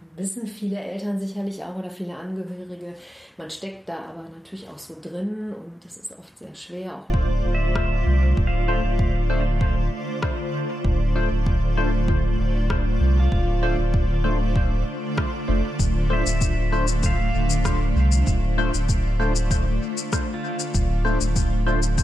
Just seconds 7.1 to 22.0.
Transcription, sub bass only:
7.10 7.42 D1 medium
7.45 8.04 D1 medium
8.06 8.34 C2 medium
8.37 8.81 D1 medium
8.83 9.89 D1 medium
10.85 11.28 D1 loud
11.31 12.36 D1 medium
12.39 12.98 D1 medium
13.01 13.28 C2 medium
13.32 13.76 D1 medium
13.78 14.84 D1 medium
15.49 15.63 F1 medium
15.79 16.23 D1 medium
16.26 17.31 D1 medium
17.35 17.93 D1 medium
17.96 18.23 C2 medium
18.27 18.71 D1 medium
18.74 19.79 D1 medium
20.75 21.18 D1 loud
21.21 22.04 D1 medium

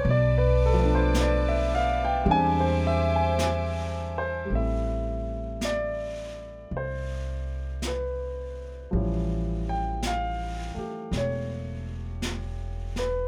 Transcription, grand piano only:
0.10 0.43 D5 medium
0.38 0.75 B4 medium
0.66 0.89 A4 medium
0.73 2.23 F3 medium
0.73 2.25 A3 soft
0.81 2.27 B3 medium
0.81 2.28 D4 medium
0.95 1.13 C5 medium
1.21 1.54 D5 medium
1.48 1.86 E5 medium
1.75 2.00 F5 medium
2.05 2.24 G5 medium
2.25 4.44 G3 medium
2.25 4.50 G#3 medium
2.25 4.51 C4 medium
2.29 4.52 D4 medium
2.29 2.65 G#5 loud
2.60 2.99 C5 medium
2.87 3.12 E5 loud
3.16 4.26 G#5 medium
4.18 4.50 C5 medium
4.45 8.91 G3 soft
4.45 8.93 A3 soft
4.53 8.94 C4 soft
4.53 8.96 E4 soft
4.53 5.60 E5 medium
5.65 6.77 D5 medium
6.77 7.88 C5 medium
7.87 8.73 B4 medium
8.91 13.28 F3 soft
8.91 13.28 G3 soft
8.91 13.28 C#4 soft
8.95 13.28 E3 soft
9.69 10.05 G5 medium
10.07 11.18 F5 medium
10.74 13.28 A3 soft
10.74 13.28 G4 soft
11.17 12.21 C#5 medium
12.99 13.28 B4 medium

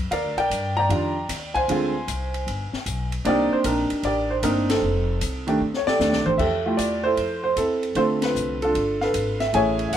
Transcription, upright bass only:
0.00 0.10 F#2 medium
0.11 0.24 D#2 medium
0.24 0.36 D2 medium
0.37 0.49 A#1 medium
0.50 0.88 G2 medium
0.89 1.28 F2 medium
1.29 1.67 D#2 medium
1.68 2.06 D2 medium
2.07 2.46 C2 medium
2.47 2.71 G1 medium
2.72 muted upright bass stroke soft
2.86 3.24 B1 medium
3.25 3.49 C2 loud
3.52 muted upright bass stroke soft
3.64 3.89 A#1 medium
3.91 muted upright bass stroke soft
4.03 4.41 A1 medium
4.43 4.81 G1 medium
4.82 5.20 F1 medium
5.21 5.59 C2 medium
5.60 5.85 D2 medium
5.87 muted upright bass stroke soft
5.99 6.12 D#2 medium
6.12 6.24 C2 medium
6.25 6.37 A1 medium
6.39 6.77 F2 medium
6.78 7.16 E2 medium
7.17 7.55 F2 medium
7.57 7.95 E2 medium
7.95 8.34 D2 medium
8.35 8.73 C2 medium
8.75 9.12 G1 medium
9.14 9.52 G#1 medium
9.53 9.91 A1 medium
9.92 9.97 B1 medium

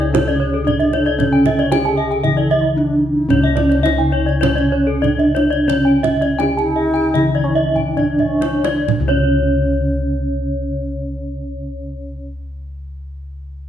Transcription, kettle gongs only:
0.00 2.23 C#2 medium
0.00 0.62 C#4 medium
0.66 0.74 D4 soft
1.19 2.73 C#4 medium
1.71 1.79 D4 soft
2.24 3.80 C#3 medium
2.77 2.85 D4 medium
3.29 4.98 C#4 medium
3.34 7.13 C#2 loud
3.84 3.92 D4 soft
5.03 5.11 D4 medium
5.68 7.94 C#4 medium
6.39 6.47 D4 soft
7.14 9.81 C#3 medium
7.97 8.05 D4 soft
9.00 12.16 C#2 medium

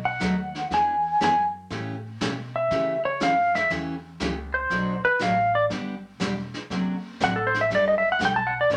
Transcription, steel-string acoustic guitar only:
0.20 0.33 B2 medium
0.20 0.33 F#3 medium
0.20 0.33 A3 medium
0.20 0.33 D#4 medium
0.20 0.33 F#4 medium
0.71 0.94 E3 soft
0.71 0.94 B3 medium
0.71 0.94 D4 medium
0.71 0.94 G#4 medium
1.21 1.33 E3 medium
1.21 1.33 B3 medium
1.21 1.33 D4 medium
1.21 1.33 G#4 medium
1.70 1.94 C#3 medium
1.70 1.94 E3 medium
1.70 1.94 A3 medium
1.70 1.94 C#4 medium
1.70 1.94 G4 medium
2.21 2.33 C#3 medium
2.21 2.33 E3 medium
2.21 2.33 A3 medium
2.21 2.33 C#4 medium
2.21 2.33 G4 medium
2.71 2.94 C#3 medium
2.71 2.94 E3 medium
2.71 2.94 A3 medium
2.71 2.94 C#4 medium
2.71 2.94 G4 medium
3.20 3.33 C#3 medium
3.20 3.33 E3 medium
3.20 3.33 A3 medium
3.20 3.33 C#4 medium
3.20 3.34 G4 medium
3.70 3.93 C#3 medium
3.70 3.93 E3 medium
3.70 3.94 A3 medium
3.70 3.94 C#4 medium
3.70 3.94 G4 medium
4.21 4.33 C#3 medium
4.21 4.33 E3 medium
4.21 4.33 A3 medium
4.21 4.33 C#4 medium
4.21 4.34 G4 medium
4.71 4.94 B2 medium
4.71 4.94 F#3 soft
4.71 4.94 A3 medium
4.71 4.94 D4 medium
4.71 4.94 F#4 medium
5.19 5.32 B2 medium
5.19 5.32 F#3 medium
5.19 5.32 A3 medium
5.19 5.32 D4 medium
5.19 5.33 F#4 medium
5.71 5.93 D3 medium
5.71 5.93 G3 medium
5.71 5.94 B3 medium
5.71 5.94 D4 medium
5.71 5.94 G4 medium
6.20 6.32 D3 medium
6.20 6.32 G3 medium
6.20 6.33 B3 medium
6.20 6.33 D4 medium
6.20 6.33 G4 medium
6.71 6.94 C3 medium
6.71 6.94 F#3 medium
6.71 6.94 A3 medium
6.71 6.94 D4 medium
6.71 6.94 F#4 medium
7.20 7.32 C3 medium
7.20 7.32 F#3 medium
7.20 7.33 A3 medium
7.20 7.33 D4 medium
7.20 7.33 F#4 medium
7.71 7.93 G3 medium
7.71 7.94 A3 medium
7.71 7.94 D4 medium
7.71 7.94 A4 medium
8.19 8.32 G3 medium
8.19 8.32 A3 medium
8.19 8.32 D4 medium
8.19 8.32 A4 medium
8.70 8.77 C#3 medium
8.70 8.77 E3 medium
8.70 8.77 A3 medium
8.70 8.77 C#4 medium
8.70 8.77 A4 medium

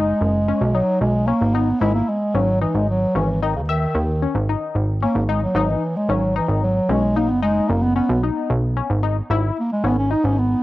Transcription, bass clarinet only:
0.00 0.76 G#3 medium
0.75 1.00 F#3 medium
1.01 1.28 G#3 medium
1.27 1.56 A#3 medium
1.54 1.82 B3 medium
1.81 1.94 G#3 loud
1.94 2.10 A#3 medium
2.08 2.36 G#3 medium
2.35 2.61 F#3 medium
2.62 2.77 E3 medium
2.76 2.89 G#3 medium
2.89 3.14 F#3 medium
3.16 3.41 E3 medium
3.42 3.55 D#3 medium
3.56 3.62 C#3 medium
3.69 4.45 D#3 medium
5.03 5.24 A#3 medium
5.26 5.42 G#3 medium
5.26 5.31 A#3 medium
5.43 5.71 F#3 medium
5.70 5.98 E3 medium
5.96 6.10 G#3 medium
6.10 6.35 F#3 medium
6.37 6.50 E3 medium
6.49 6.63 D#3 medium
6.63 6.91 F#3 medium
6.90 7.19 G#3 medium
7.17 7.31 A#3 medium
7.29 7.42 B3 medium
7.43 7.70 G#3 loud
7.68 7.84 A#3 medium
7.83 7.95 B3 loud
7.96 8.21 B3 medium
9.59 9.71 A#3 medium
9.72 9.84 G#3 medium
9.85 9.97 B3 medium
9.98 10.10 C#4 medium
10.12 10.26 D#4 medium
10.25 10.40 C#4 medium
10.38 10.63 B3 medium

